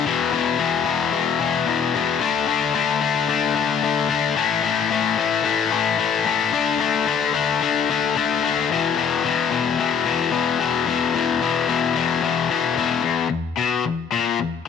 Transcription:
0.06 E2 B2 E3
0.32 E2 B2 E3
0.59 E2 B2 E3
0.85 E2 B2 E3
1.13 E2 B2 E3
1.40 E2 B2 E3
1.67 E2 B2 E3
1.94 E2 B2 E3
2.20 D3 A3 D4
2.47 D3 A3 D4
2.75 D3 A3 D4
3.01 D3 A3 D4
3.29 D3 A3 D4
3.55 D3 A3 D4
3.83 D3 A3 D4
4.09 D3 A3 D4
4.37 A2 E3 A3
4.63 A2 E3 A3
4.91 A2 E3 A3
5.18 A2 E3 A3
5.44 A2 E3 A3
5.72 A2 E3 A3
5.98 A2 E3 A3
6.25 A2 E3 A3
6.53 D3 A3 D4
6.80 D3 A3 D4
7.07 D3 A3 D4
7.34 D3 A3 D4
7.62 D3 A3 D4
7.89 D3 A3 D4
8.16 D3 A3 D4
8.43 D3 A3 D4
8.72 E2 B2 E3
8.97 E2 B2 E3
9.25 E2 B2 E3
9.51 E2 B2 E3
9.79 E2 B2 E3
10.05 E2 B2 E3
10.32 E2 B2 E3
10.59 E2 B2 E3
10.86 E2 B2 E3
11.14 E2 B2 E3
11.41 E2 B2 E3
11.68 E2 B2 E3
11.95 E2 B2 E3
12.22 E2 B2 E3
12.50 E2 B2 E3
12.77 E2 B2 E3
13.03 E2
13.30 E2
13.57 B2
13.84 E2
14.12 A#2
14.39 E2

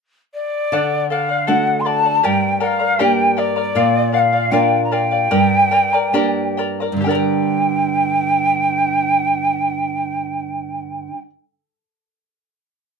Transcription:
0.34 D5
0.72 D3 A4 D5 F#5
1.10 A4 D5 F5 F#5
1.29 D5 F#5
1.47 A3 D4 F#4 A4 D5 F#5
1.80 C6
1.85 A4 D5 F#5 A5
2.04 D5 F#5
2.23 G2 G4 A#4 D5 G5 A#5
2.60 A#4 D5 F#5 G5 A#5
2.66 F5
2.79 A#4 D5 A#5
2.99 A#3 D4 G4 A#4 D5 G5 A#5
3.37 A#4 D5 G5 A#5
3.56 A#4 D5 A#5
3.75 A#2 A#4 D5 F5
4.12 A#4 D5 F5 F#5
4.19 F5
4.33 D5 F5
4.51 A#3 D4 F4 A#4 D5 F5 G5
4.84 A#5
4.91 A#4 D5 F5 G5
5.11 D5 F5
5.31 G2 G4 A#4 D5 G5 A#5
5.71 A#4 D5 G5 A#5
5.93 A#4 D5 A#5
6.13 A#3 D4 G4 A#4 D5 G5 A#5
6.57 A#4 D5 G5 A#5
6.80 A#4 D5 A#5
6.92 G2
6.97 D3
7.01 G3 G4 G5
7.06 D4 A#4 D5 G5
7.10 A#4 A#5
7.15 D5

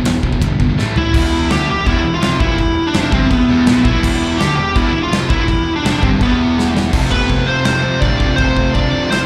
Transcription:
0.04 E1 E2 B2, snare, ride bell
0.23 E1 E2 B2, kick
0.32 E2 B2, kick
0.41 G1 E2 B2, kick, ride bell
0.60 E2 B2, kick
0.69 E2 B2
0.77 A1 A2 E3 A3, snare
0.96 A1 A2 E3 E4, floor tom
1.06 A2 E3
1.14 E1 E2 E3 B3 E4 G4, kick, crash, china
1.50 D2 D3 G4, snare, china
1.68 E1 E2 G4
1.86 E1 E2 E4, kick, china
2.05 E1 E2
2.15 F4
2.22 F1 F2, snare, china
2.40 A#1 A#2 E4, kick
2.58 E1 E2, kick, china
2.87 D4
2.94 F1 F2, snare, china
3.12 G1 G2 C4, kick
3.31 E1 E2 B3, kick, china
3.48 E1 E2
3.66 A#1 A#2, snare, china
3.85 B1 B2 E4, kick
4.03 E1 E2 D4, kick, china, crash
4.39 D2 D3 G4, snare, china
4.56 E1 E2 G4
4.75 E1 E2 E4, kick, china
4.93 E1 E2
5.03 F4
5.11 F1 F2, snare, china
5.29 A#1 A#2 E4, kick
5.48 E1 E2, kick, china
5.76 D4
5.83 F1 F2, snare, china
6.02 G1 G2 C4, kick
6.20 E1 E2 B3, kick, china
6.59 snare
6.77 snare
6.91 F1 F2 C3 F3 A3 G4 A4, kick, crash, china
6.95 F3 C4 F4 A4
7.11 F1 B3 B4, kick
7.30 F1, kick, china
7.45 F1 C4 C5
7.63 F1 C4 C5, snare, china
7.83 F2 F3 A3 C4 F4 A4
8.00 A1 F3 A3 C4 D4 F4 A4 D5, kick, china
8.19 F1 F2 C3 F3, kick
8.36 F1 F2 C3 A3 C4 F4 C5, kick, china
8.40 F3 A4
8.57 F1, kick
8.72 F1 D4 D5, kick, china
8.92 F1
9.10 F1 C4 C5, snare, china

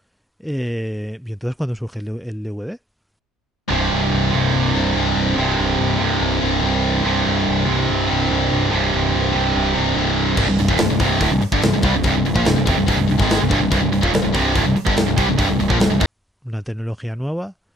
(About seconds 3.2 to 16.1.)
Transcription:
3.68 C1 C2 G2 C3
3.92 C1
4.12 C1
4.31 C1 C2 G2 C3
4.53 C1
4.73 C1 C2 G2 C3
4.93 C1 C2 G2 C3
5.15 C1
5.35 C1 C2 G2
5.39 C3
5.58 C1
5.78 C1
5.97 C1 C2 G2 C3
6.20 C1
6.39 C1 C2 G2 C3
6.61 C1 C2 G2 C3
7.02 C1 C2 G2
7.06 C3
7.26 C1
7.48 C1
7.65 C1 C2 G2 C3
7.90 C1
8.07 C1 C2 G2 C3
8.28 C1 C2 G2 C3
8.51 C1
8.69 C1 C2 G2
8.74 C3
8.94 C1
9.14 C1
9.32 C1 C2 G2 C3
9.55 C1
9.74 C1 G2 C3
9.78 C2
9.94 C1 C2 G2
9.98 C3
10.37 C1 C2 G2, kick, crash
10.48 C1 C2 G2
10.58 C1 C2 G2, open hi-hat
10.68 D#1 D#2 A#2, kick
10.78 C1 C2 G2, snare, open hi-hat
10.90 C1 C2 G2
10.99 C1 C2 G2 C3, kick, open hi-hat
11.21 D1 D2 A2, kick, open hi-hat
11.32 C1 C2 G2
11.41 muted distorted electric guitar stroke, muted picked electric bass stroke, open hi-hat
11.52 G1 G2 D3, kick
11.62 C1 C2 G2, snare, open hi-hat
11.73 C1 C2 G2
11.82 C2 C3 G3, kick, open hi-hat
11.93 C1 C2 G2
12.03 C1 C2 G2, kick, open hi-hat
12.15 C1 C2 G2
12.25 C1 C2 G2, open hi-hat
12.34 A#1 A#2 F3, kick
12.45 C1 C2 G2, snare, open hi-hat
12.56 C1 C2 G2
12.65 F1 F2 C3, kick, open hi-hat
12.77 C1 C2 G2
12.86 C1 C2 G2, kick, open hi-hat
12.96 C1 C2 G2
13.07 C1 C2 G2, open hi-hat
13.18 G#1 G#2 D#3 G#3, kick, snare
13.30 snare, open hi-hat
13.39 C1 C2 G2
13.49 C1 C2 G2, kick, open hi-hat
13.60 C1 C2 G2
13.71 C1 C2 G2, kick, open hi-hat
13.81 C1 C2 G2
13.92 C1 C2 G2, open hi-hat
14.01 D#1 D#2 A#2, kick
14.13 C1 C2 G2, snare, open hi-hat
14.22 C1 C2 G2
14.33 C1 C2 G2 C3, kick, open hi-hat
14.55 D1 D2 A2, kick, open hi-hat
14.66 C1 C2 G2
14.76 muted distorted electric guitar stroke, muted picked electric bass stroke, open hi-hat
14.86 G1 G2 D3, kick
14.97 C1 C2 G2, snare, open hi-hat
15.08 C1 C2 G2
15.18 C2 C3 G3, kick, open hi-hat
15.28 C1 C2 G2
15.39 C1 C2 G2, kick, open hi-hat
15.49 C1 C2 G2
15.59 C1 C2 G2, open hi-hat
15.70 A#1 A#2 F3, kick
15.80 C1 C2 G2, snare, open hi-hat
15.91 C1 C2 G2
16.00 F1 F2 C3, kick, open hi-hat

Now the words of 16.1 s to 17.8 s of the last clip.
una tecnología nueva